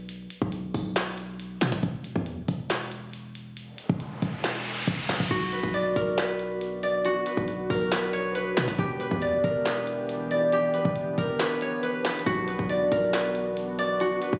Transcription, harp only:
Already playing: B4
5.31 F#4
5.53 B4
5.74 D5
5.96 A#4
6.18 B4
6.83 D5
7.05 F#4
7.26 B4
7.70 A#4
7.92 B4
8.13 C#5
8.35 B4
8.57 B4
8.79 G4
9.00 B4
9.22 D5
9.44 A#4
9.65 B4
10.31 D5
10.53 G4
10.74 B4
11.18 A#4
11.40 B4
11.62 C#5
11.83 B4
12.05 B4
12.26 F#4
12.48 B4
12.70 D5
12.92 A#4
13.13 B4
13.79 D5
14.01 F#4
14.22 B4

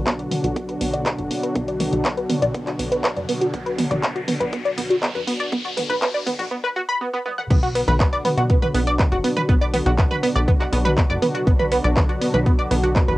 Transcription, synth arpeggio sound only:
0.06 B3
0.19 D5
0.31 B3
0.44 F#4
0.56 B3
0.68 B4
0.81 B3
0.93 D5
1.06 B3
1.18 F#4
1.30 B3
1.43 B4
1.55 B3
1.68 D5
1.80 B3
1.93 F#4
2.05 B3
2.17 B4
2.30 B3
2.42 D5
2.55 B3
2.67 F#4
2.79 B3
2.92 B4
3.04 B3
3.17 D5
3.29 B3
3.41 F#4
3.54 B3
3.66 B4
3.78 B3
3.91 D5
4.03 B3
4.16 F#4
4.28 B3
4.40 B4
4.53 B3
4.65 D5
4.78 B3
4.90 F#4
5.02 B3
5.15 B4
5.27 B3
5.40 D5
5.52 B3
5.64 F#4
5.77 B3
5.89 B4
6.01 B3
6.14 D5
6.26 B3
6.39 F#4
6.51 B3
6.64 B4
6.76 F#4
6.89 B5
7.01 B3
7.13 B3
7.26 B3
7.38 F#5
7.50 B3 B4
7.63 F#4 F#5
7.75 B3 B4
7.88 B4 B5
8.00 B3 B4
8.12 D5 D6
8.25 B3 B4
8.37 F#4 F#5
8.49 B3 B4
8.62 B4 B5
8.74 B3 B4
8.87 D5 D6
8.99 B3 B4
9.12 F#4 F#5
9.24 B3 B4
9.36 B4 B5
9.49 B3 B4
9.61 D5 D6
9.74 B3 B4
9.86 F#4 F#5
9.98 B3 B4
10.11 B4 B5
10.23 B3 B4
10.36 D5 D6
10.48 B3 B4
10.60 F#4 F#5
10.73 B3 B4
10.85 B4 B5
10.97 B3 B4
11.10 D5 D6
11.22 B3 B4
11.35 F#4 F#5
11.47 B3 B4
11.59 B4 B5
11.72 B3 B4
11.84 D5 D6
11.97 B3 B4
12.09 F#4 F#5
12.21 B3 B4
12.34 B4 B5
12.46 B3 B4
12.59 D5 D6
12.71 B3 B4
12.84 F#4 F#5
12.96 B3 B4
13.08 B4 B5

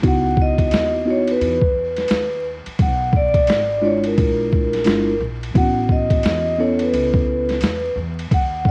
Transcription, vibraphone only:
0.08 F#5
0.42 D#5
1.10 C#5
1.31 B4
2.82 F#5
3.16 D5
3.85 C#5
4.07 A#4
5.57 F#5
5.92 D#5
6.27 D#5
6.60 C#5
6.82 B4
8.34 F#5

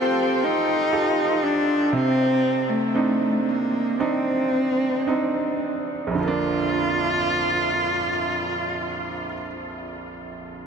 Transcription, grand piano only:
Already playing: F3 F4 G4 A4
0.93 F4 G4 A4
1.93 C3
2.95 C4 D4 D#4
3.99 C4 D4 D#4
5.07 C4 D4 D#4
6.07 A#1
6.11 F2 D3
6.19 F3
6.24 A#3
6.28 D4

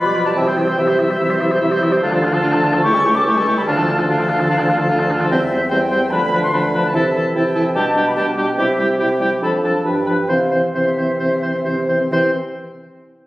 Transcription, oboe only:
0.06 D5
0.15 B4
0.26 D5
0.37 E5
0.48 C5
0.57 E5
0.68 C5
0.79 E5
0.88 C5
0.99 E5
1.11 C5
1.20 E5
1.30 C5
1.41 E5
1.51 C5
1.61 E5
1.72 C5
1.83 E5
1.93 C5
2.03 F4
2.13 A4
2.24 F4
2.34 A4
2.42 F4
2.53 A4
2.64 F4
2.74 A4
2.85 G4
2.94 A4
3.05 G4
3.17 A4
3.26 G4
3.37 A4
3.47 G4
3.58 A4
3.68 F4
3.78 A4
3.89 F4
3.99 A4
4.10 F4
4.20 A4
4.30 F4
4.40 A4
4.50 F4
4.59 A4
4.69 F4
4.79 A4
4.90 F4
5.00 A4
5.11 F4
5.21 A4
5.32 C5
5.51 C5
5.70 C5
5.91 C5
6.12 B4
6.33 B4
6.53 B4
6.74 B4
6.96 A4
7.16 A4
7.35 A4
7.55 A4
7.76 G4
7.96 G4
8.17 G4
8.37 G4
8.58 G4
8.79 G4
8.99 G4
9.21 G4
9.43 A4
9.64 A4
9.85 B4
10.06 B4
10.28 C5
10.51 C5
10.75 C5
10.98 C5
11.19 C5
11.42 C5
11.65 C5
11.88 C5
12.13 C5

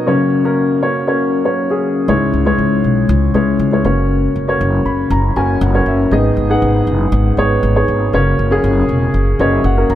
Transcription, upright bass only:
2.08 C#2
2.33 C#2
2.58 C#2
2.84 B1
3.09 C#2
3.34 C#2
3.59 C#2
3.84 F#1
4.36 F#1
4.61 F#1
4.86 F#1
5.10 F#1
5.36 F#1
5.61 F#1
5.86 F#1
6.11 G#1
6.37 G#1
6.62 G#1
6.87 F#1
7.12 G#1
7.37 G#1
7.63 G#1
7.88 G#1
8.13 F#1
8.39 F#1
8.64 F#1
8.89 E1
9.14 F#1
9.39 F#1
9.64 F#1
9.90 F#1

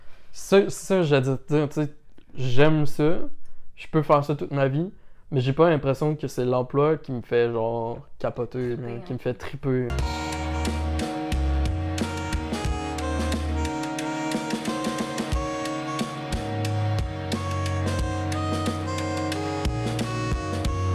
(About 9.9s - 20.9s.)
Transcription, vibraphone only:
Already playing: F3 F4 G#4 D#5
9.97 D#4 A#4 C#5 F#5
10.97 D#4 A#4 C#5 F#5
12.64 C#4 D#4 A#4 F#5
13.64 D#4 A#4 C#5 F#5
14.64 D#4 A#4 C#5 F#5
15.30 D#4 A#4 C#5 F#5
16.30 D#4 A#4 C#5 F#5
17.97 D#4 A#4 C#5 F#5
18.98 D#4 A#4 C#5 F#5
19.64 D#4 A#4 C#5 F#5
20.31 D#4 A#4 C#5 F5
20.64 F#3 C#4 F4 A#4

